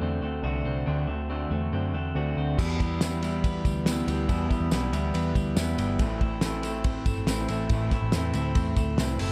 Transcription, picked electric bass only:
0.01 E2
0.22 D2
0.43 C2
0.65 C2
0.87 D2
1.08 D2
1.51 E2
1.73 F#2
1.94 E2
2.15 D2
2.37 D2
2.59 E2
3.65 D2
4.07 D2
4.29 E2
4.60 E2
4.72 B1
4.93 D2
5.15 E2
5.35 D2
5.56 E2
5.78 G1
5.99 A1
7.06 G1
7.28 A1
7.49 A1
7.70 A1
8.02 A1
8.13 E2
8.34 D2
8.55 E2
8.76 D2
8.98 C2
9.19 F#1

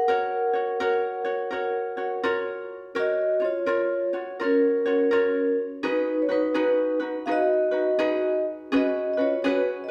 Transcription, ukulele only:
Already playing: C#4
0.08 F#4 A#4 C#5
0.53 F#4 C#5
0.80 F#4 A#4 C#5
1.25 F#4 C#5
1.51 F#4 A#4 C#5
1.97 F#4 C#5
2.23 F4 F#4 A#4 C#5
2.95 F#4 A#4 C#5
3.40 F4 C#5
3.66 F4 A#4 C#5
4.13 F4 F#4 C#5
4.40 F4 F#4 A#4 C#5
4.86 F4 F#4 C#5
5.11 F4 F#4 A#4 C#5
5.83 D#4 F#4 G#4 B4
6.29 D#4 F#4 B4
6.54 D#4 F#4 G#4 B4
7.00 D#4 F#4 B4
7.27 D#4 F#4 G#4 B4
7.71 D#4 F#4 B4
7.99 D#4 F#4 G#4 B4
8.72 C#4 F#4 G#4 B4
9.17 C#4 F#4 B4
9.44 C#4 F#4 G#4 B4

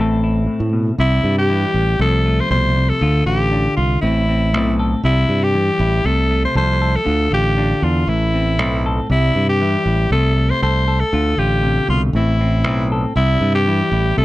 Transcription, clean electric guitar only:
Already playing: A2
0.00 A3 C4 E4 A4
0.24 E4
0.47 A2
0.73 B2
0.99 C3 G3
1.25 G3
1.49 E3 E4
1.75 muted clean electric guitar stroke
2.00 C3 F3 A3
2.26 A3
2.51 B2
2.76 C3
3.02 D3 F4
3.27 F4
3.52 D4 F4
4.03 A2 C4
4.29 C4
4.53 A3 C4
4.79 A4
5.04 C3 G3
5.29 G3
5.54 E3, muted clean electric guitar stroke
5.80 E4
6.05 C3 A3
6.31 A3
6.55 F3 A4
6.82 A4
7.05 D3 F4
7.32 F4
7.57 D4 F4
7.84 D4
8.09 A2, muted clean electric guitar stroke
8.34 C4
8.59 A3 C4
8.86 A4
9.10 C3 G3
9.37 G3
9.61 E3 E4
9.87 E4
10.12 C3 A3
10.37 A3
10.63 A4, muted clean electric guitar stroke
10.88 A4
11.13 D3 F4
11.39 F4
11.63 C3
11.89 B2
12.15 A2 C4
12.41 C4
12.66 C4
12.92 A4
13.16 C3 G3
13.42 G3
13.67 E3 E4
13.93 E4
14.17 C3 A3

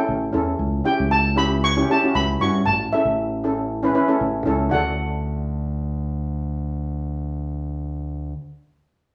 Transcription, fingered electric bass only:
0.08 A1
0.34 E2
0.59 C#2
1.00 C#2
2.15 C#2
2.40 G2
2.66 A1
3.05 A1
4.21 A1
4.47 C#2
4.72 D2

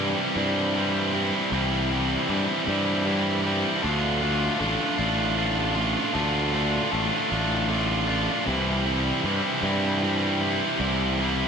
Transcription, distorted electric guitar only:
Already playing: C3 E3
0.00 G3 C4 E4
0.36 G3 C4 E4
0.75 E3 G3 C4 E4
1.13 G3 C4 E4
1.51 C3 E3 G3 C4 E4
1.90 G3 C4 E4
2.29 E3 G3 C4 E4
2.67 G3 C4 E4
3.05 E3 G3 C4 E4
3.45 G3 C4 E4
3.82 D3 A3 D4 F4
4.21 A3 D4 F4
4.60 D3 A3 D4 F4
4.98 A3 D4 F4
5.36 D3 A3 D4 F4
5.75 A3 D4 F4
6.13 D3 A3 D4 F4
6.52 A3 D4 F4
6.91 D3 A3 D4 F4
7.30 A3 D4 F4
7.69 D3 A3 D4 F4
8.07 A3 D4 F4
8.46 C3 E3 G3 C4 E4
8.86 G3 C4 E4
9.24 E3 G3 C4 E4
9.62 G3 C4 E4
10.02 E3 G3 C4 E4
10.41 G3 C4 E4
10.80 C3 E3 G3 C4 E4
11.19 G3 C4 E4

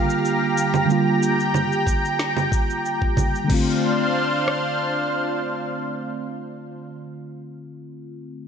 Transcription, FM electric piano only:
Already playing: D3 G3 A#3 F4
0.86 D3 G3
0.90 A#3 F4
3.44 D3 A3
3.51 C4 F4

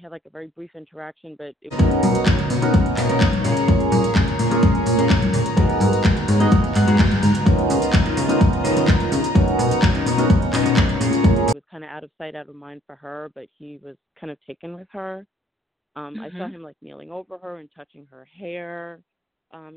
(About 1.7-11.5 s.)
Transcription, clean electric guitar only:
1.79 C#4 D#4 A#4
2.26 C#4 D#4 A#4
2.50 muted clean electric guitar stroke
2.73 C#4 D#4 A#4
2.97 F5, muted clean electric guitar stroke
3.09 C#4 D#4 A#4
3.21 D#5
3.44 C#4 G#4 A#4
4.15 C#4 G#4 A#4
4.39 muted clean electric guitar stroke
4.63 C#4 G#4 A#4
4.86 muted clean electric guitar stroke
4.98 C#4 G#4 A#4
5.45 muted clean electric guitar stroke
5.57 B3 F#4 A#4
6.04 B3 F#4 A#4
6.28 C#5, muted clean electric guitar stroke
6.40 D#5
6.51 B3 F#4 A#4 F5
6.75 F#5, muted clean electric guitar stroke
6.87 B3 F#4 G#4
6.99 G#5
7.23 A#5
7.35 muted clean electric guitar stroke
7.70 muted clean electric guitar stroke
7.82 muted clean electric guitar stroke
8.05 B3 D#4 F4 A#4
8.29 muted clean electric guitar stroke
8.64 B3 D#4 F4 A#4
9.59 muted clean electric guitar stroke
9.71 muted clean electric guitar stroke
9.95 B3 C#4 D#4 A#4
10.18 muted clean electric guitar stroke
10.53 B3 C#4 D#4 A#4
11.00 C#4 F4 G#4 A#4
11.48 muted clean electric guitar stroke

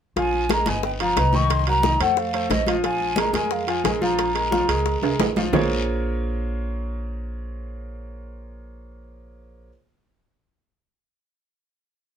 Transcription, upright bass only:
0.16 A#1
0.66 G1
1.16 C2
2.00 F2
2.50 A#1
3.33 F2
3.84 A#1
4.69 C#2
5.02 C2
5.19 A#1
5.53 A#1

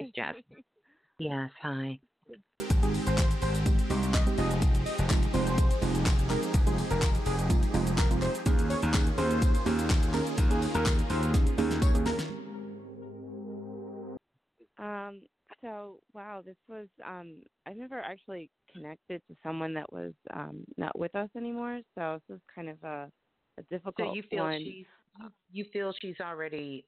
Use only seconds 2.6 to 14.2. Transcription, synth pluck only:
2.83 G#3 C4 D#4 G4
3.66 G#3 C4 D#4 G4
3.90 G#3 C4 D#4 G4
4.27 G#3 C4 D#4 G4
4.38 G#3 C4 D#4 F4
5.10 G#3 C4 D#4 F4
5.34 G#3 C4 D#4 F4
5.82 G#3 C4 D#4 F4
6.30 G#3 C4 D#4 G#4
6.66 G#3 C4 D#4 F4
7.50 G#3 C4 D#4 F4
7.74 G#3 C4 D#4 F4
8.10 G#3 C4 D#4 F4
8.46 A#3 C#4 D#4 G#4
8.94 A#3 C#4 D#4 G#4
9.18 A#3 C#4 D#4 G#4
9.66 A#3 C#4 D#4 G4
10.14 A#3 C#4 D#4 G#4
10.50 A#3 C#4 D#4 G#4
11.34 A#3 C#4 D#4 G#4
11.58 A#3 C#4 D#4 G#4
11.94 A#3 C#4 D#4 G#4
12.30 G#3 C4 G4

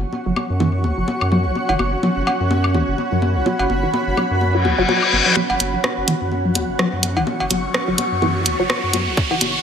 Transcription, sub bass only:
0.26 F#1
0.50 F#2
0.84 C#2
0.98 F#1
1.21 F#2
1.45 A1
1.69 F#1
1.79 F#1
2.16 F#1
2.40 F#2
2.74 C#2
2.88 F#1
3.12 F#2
3.36 A1
3.59 F#1
3.70 F#1
4.07 F#1
4.31 F#2
4.65 C#2
4.78 F#1
5.13 F#1
5.50 F#1
5.60 F#1
5.97 F#1
6.21 F#2
6.55 C#2
6.69 F#1
6.93 F#2
7.16 A1
7.40 F#1
7.51 F#1
7.88 F#1
8.12 F#2
8.46 C#2
8.59 F#1
8.83 F#2
9.07 A1
9.31 F#1
9.41 F#1

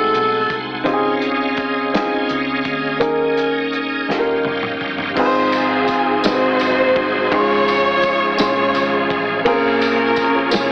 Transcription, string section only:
5.53 C4 F4 G#4
6.26 D#4 F#4 C5
7.34 F4 C#5
8.40 F4 C#5
9.82 C#4 F4 A#4
10.53 F4 G#4 C#5

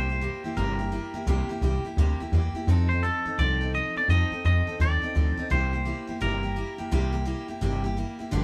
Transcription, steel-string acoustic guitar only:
0.09 A#3 E4 G4
0.21 G3 A#3 E4 G4
0.44 A#3 E4 G4
0.57 C3 G3 A#3 E4 G4
0.79 A#3 E4 G4
0.92 G3 A#3 E4 G4
1.14 A#3 E4 G4
1.27 C3 G3 A#3 E4 G4
1.49 A#3 E4 G4
1.62 G3 A#3 E4 G4
1.85 A#3 E4 G4
1.98 C3 G3 A#3 E4 G4
2.20 A#3 E4 G4
2.33 G3 A#3 E4 G4
2.55 A#3 E4 G4
2.68 F3 C4 D#4 A4
2.90 C4 D#4 A4
3.03 F3 C4 D#4 A4
3.26 C4 D#4 A4
3.39 F3 C4 D#4 A4
3.61 C4 D#4 A4
3.74 F3 C4 D#4 A4
3.97 C4 D#4 A4
4.09 F3 C4 D#4 A4
4.32 C4 D#4 A4
4.45 F3 C4 D#4 A4
4.67 C4 D#4 A4
4.80 F3 C4 D#4 A4
5.02 C4 D#4 A4
5.15 F3 C4 D#4 A4
5.37 C4 D#4 A4
5.50 C3 G3 A#3 E4 G4
5.73 A#3 E4 G4
5.85 G3 A#3 E4 G4
6.07 A#3 E4 G4
6.20 C3 G3 A#3 E4 G4
6.43 A#3 E4 G4
6.56 G3 A#3 E4 G4
6.78 A#3 E4 G4
6.91 C3 G3 A#3 E4 G4
7.12 A#3 E4 G4
7.25 G3 A#3 E4 G4
7.48 A#3 E4 G4
7.61 C3 G3 A#3 E4 G4
7.84 A#3 E4 G4
7.97 G3 A#3 E4 G4
8.19 A#3 E4 G4
8.31 G2 D3 F3 B3 D4 G4

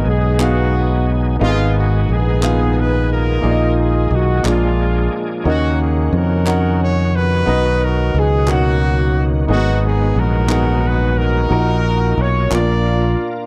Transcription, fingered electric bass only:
0.05 B1
1.41 G#1
2.09 A#1
3.44 A#1
4.11 B1
4.44 A#1
5.45 D#2
6.13 F2
7.47 B1
8.14 C#2
9.48 G#1
10.16 A#1
11.51 A#1
12.17 B1
12.51 A#1

